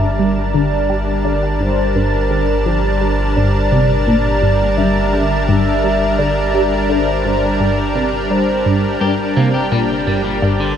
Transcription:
Already playing: sub bass G1, analog synth pad G3 D4 A#4 A5, soft synth lead E5, synth texture G5
0.19 synth arpeggio sound G3
0.54 synth arpeggio sound D3, soft synth lead D5
0.90 synth arpeggio sound G3
1.25 synth arpeggio sound D3
1.60 synth arpeggio sound G2, soft synth lead C5
1.96 synth arpeggio sound G2, soft synth lead A#4
2.31 synth arpeggio sound D3
2.66 synth arpeggio sound F3, soft synth lead C5
3.01 synth arpeggio sound G3
3.36 synth arpeggio sound G2, soft synth lead D5
3.72 synth arpeggio sound C3
4.07 synth arpeggio sound A#2, soft synth lead D5
4.42 synth arpeggio sound G2
4.77 synth arpeggio sound G2, soft synth lead E5
5.13 synth arpeggio sound D3
5.48 synth arpeggio sound G2, soft synth lead E5
5.84 synth arpeggio sound G3
6.18 synth arpeggio sound D3, soft synth lead D5
6.54 synth arpeggio sound G3
6.89 synth arpeggio sound D3, soft synth lead C5
7.25 synth arpeggio sound G2
7.59 synth arpeggio sound G2, soft synth lead D5
7.95 synth arpeggio sound C3
8.30 synth arpeggio sound G3, soft synth lead C5
8.66 synth arpeggio sound G2
9.01 sub bass G1, synth arpeggio sound G2, clean electric guitar G4
9.36 synth arpeggio sound C3, clean electric guitar A#3
9.54 clean electric guitar G4
9.71 synth arpeggio sound A#2, clean electric guitar G3
10.07 synth arpeggio sound G2, clean electric guitar G3
10.25 clean electric guitar G3
10.37 analog synth pad D5
10.42 synth arpeggio sound G2
10.60 clean electric guitar D3

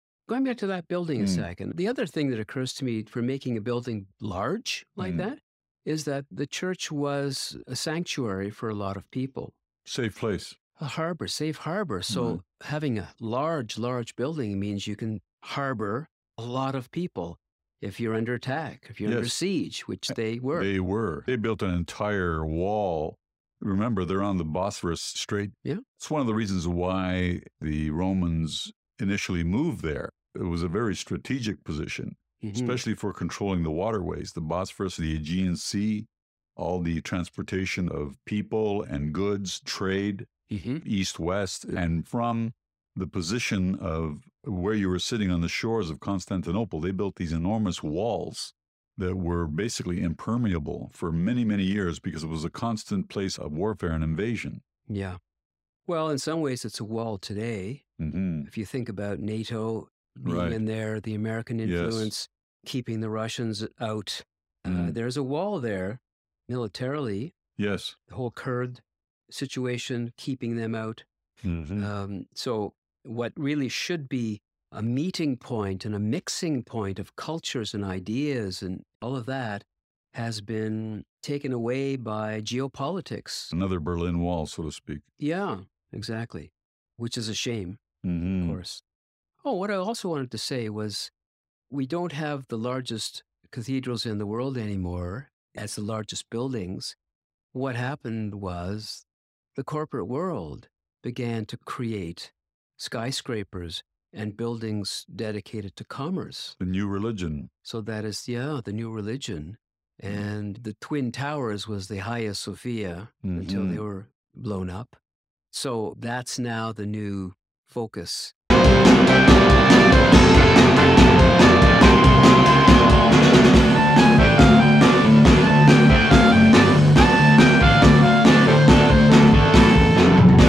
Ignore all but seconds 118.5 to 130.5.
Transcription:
Already playing: distorted electric guitar C3 G3 C4, harmonica C5
118.64 fingered electric bass C2, distorted electric guitar G3 C4, kick, ride
118.85 fingered electric bass C2, distorted electric guitar C3 G3 C4, snare, ride
119.06 fingered electric bass C2, distorted electric guitar G3 C4, harmonica C5 E5 G5, ride
119.28 fingered electric bass C2, distorted electric guitar C3 G3 C4, harmonica D5, kick, snare, ride
119.50 kick, ride
119.70 fingered electric bass C2, distorted electric guitar C3 G3 C4, snare, ride
119.91 fingered electric bass A#1, distorted electric guitar G3 C4, harmonica C5, kick, ride
120.12 fingered electric bass F1, distorted electric guitar F2 C3 F3, harmonica A4, kick, snare, crash
120.34 fingered electric bass F1, distorted electric guitar C3 F3, harmonica D4 F4 A4, kick, ride
120.55 fingered electric bass F1, distorted electric guitar F2 C3 F3, snare, ride
120.76 fingered electric bass F1, distorted electric guitar C3 F3, harmonica D4 F4 A4, ride
120.97 fingered electric bass F1, distorted electric guitar F2 C3 F3, kick, snare, ride
121.19 harmonica C5, kick, ride
121.39 fingered electric bass F1, distorted electric guitar F2 C3 F3, harmonica D5, snare, ride
121.61 fingered electric bass A#1, distorted electric guitar C3 F3, kick, ride
121.81 fingered electric bass C2, distorted electric guitar C3 G3, harmonica G5 A5 C6, kick, snare, ride
121.86 distorted electric guitar C4
122.04 fingered electric bass C2, distorted electric guitar G3 C4, kick, ride
122.23 fingered electric bass C2, distorted electric guitar C3, snare, ride
122.28 distorted electric guitar G3 C4
122.46 fingered electric bass C#2, distorted electric guitar C4, ride
122.50 distorted electric guitar G3
122.67 fingered electric bass D2, distorted electric guitar D3 A3 D4, kick, snare, ride
122.89 kick, ride
123.11 fingered electric bass D2, distorted electric guitar D3 A3 D4, snare
123.22 snare
123.32 fingered electric bass C2, distorted electric guitar A3 D4, snare
123.43 snare
123.54 fingered electric bass D2, distorted electric guitar D3 A3 D4, kick, snare, open hi-hat
123.75 fingered electric bass D2, distorted electric guitar D3 A3, harmonica A5
123.96 fingered electric bass D2, distorted electric guitar D3 A3, harmonica G#5, snare, open hi-hat
124.18 fingered electric bass A1, distorted electric guitar D3 A3 D4, harmonica C5 E5 G5, kick
124.39 fingered electric bass D2, distorted electric guitar D3 A3, harmonica F5, kick, snare, open hi-hat
124.60 distorted electric guitar D3 A3, harmonica G5
124.81 fingered electric bass D2, distorted electric guitar D3 A3 D4, harmonica D5, snare, open hi-hat
125.03 fingered electric bass A2, distorted electric guitar D3 A3
125.25 fingered electric bass D2, distorted electric guitar D3 A3 D4, kick, snare, open hi-hat
125.45 fingered electric bass D2, distorted electric guitar D3 A3, harmonica A5
125.68 fingered electric bass D2, distorted electric guitar D3 A3, harmonica G5, snare, open hi-hat
125.89 fingered electric bass D2, distorted electric guitar D3 A3 D4, harmonica C5 E5 G5, kick
126.11 fingered electric bass D2, distorted electric guitar D3 A3, harmonica F5, kick, snare, open hi-hat
126.32 fingered electric bass F#1, distorted electric guitar D3 A3, harmonica G5
126.53 fingered electric bass G1, distorted electric guitar G2 D3 G3, harmonica F4 A4 D5, snare, open hi-hat
126.75 fingered electric bass D2, distorted electric guitar G2 D3
126.96 fingered electric bass D2, distorted electric guitar D3 A3 D4, harmonica A5, kick, snare, open hi-hat
127.19 fingered electric bass D2, distorted electric guitar D3 A3
127.38 fingered electric bass D2, distorted electric guitar D3 A3, harmonica G5, snare, open hi-hat
127.60 fingered electric bass A1, distorted electric guitar D3 A3 D4, harmonica F5, kick
127.82 fingered electric bass D2, distorted electric guitar D3 A3, harmonica D5, kick, snare, open hi-hat
128.04 distorted electric guitar D3 A3, harmonica F5
128.25 fingered electric bass D2, distorted electric guitar D3 A3 D4, harmonica D5, snare, open hi-hat
128.46 fingered electric bass A2, distorted electric guitar D3 A3, harmonica G4 A4 C5
128.68 fingered electric bass D2, distorted electric guitar D3 A3 D4, harmonica A4, kick, snare, open hi-hat
128.90 fingered electric bass D2, distorted electric guitar D3 A3, harmonica C5, kick
129.11 fingered electric bass D2, distorted electric guitar D3 A3, harmonica A4, snare, open hi-hat
129.32 fingered electric bass G#1, distorted electric guitar D3 A3 D4, harmonica A4, kick
129.53 fingered electric bass A1, distorted electric guitar A2 E3 A3, kick, snare, open hi-hat
129.75 fingered electric bass E1, distorted electric guitar A2 E3, kick
129.96 fingered electric bass F1, distorted electric guitar F2 C3 F3, snare
130.07 high tom
130.17 fingered electric bass E2, distorted electric guitar F2 C3, mid tom
130.29 floor tom
130.38 fingered electric bass D2, distorted electric guitar D3 A3 D4, kick, snare, open hi-hat

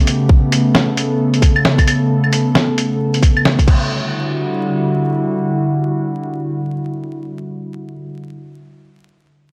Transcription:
Already playing: ambient pad C#3 A3 B3 G4
0.07 closed hi-hat
0.29 ambient pad A4, kick
0.52 closed hi-hat
0.75 snare
0.97 closed hi-hat
1.34 closed hi-hat
1.42 kick, closed hi-hat
1.56 claves
1.65 snare
1.78 kick, closed hi-hat, claves
1.88 closed hi-hat, claves
2.24 claves
2.33 closed hi-hat
2.55 snare
2.78 closed hi-hat
3.14 closed hi-hat
3.23 kick, closed hi-hat
3.37 claves
3.45 snare
3.59 kick, closed hi-hat
3.68 ambient pad D3 G3 E4 F#4, kick, crash

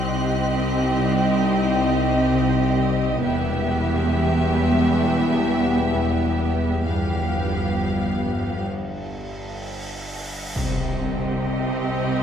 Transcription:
Already playing: double bass section C2, synth drone C2, cello section C2, french horn section G3 D#4, viola section C4, violin section G4 D#5 C6 F#6
0.10 marimba C3
0.54 marimba C4
0.99 marimba C3
1.43 marimba C4
1.88 marimba C3
2.32 marimba C3
2.78 marimba C3
3.22 double bass section E1, marimba E2, cello section E2, synth drone E2, french horn section G3 B3, viola section B3, violin section G4 E5
3.68 marimba E2
4.13 marimba E3
4.58 marimba E2
5.03 marimba E3
5.48 marimba E2
5.94 marimba E2
6.39 marimba E2
6.85 double bass section G1, synth drone G1, marimba G2, cello section G2, french horn section F3 B3, viola section B3, violin section G4 F5, cymbal swell
7.32 marimba G2
7.80 marimba G3
8.26 marimba G2
10.56 double bass section C2, synth drone C2, cello section C3, marimba C3, viola section C4, violin section G4 D#5, impact
11.00 marimba C4
11.45 marimba C4
11.90 marimba C3

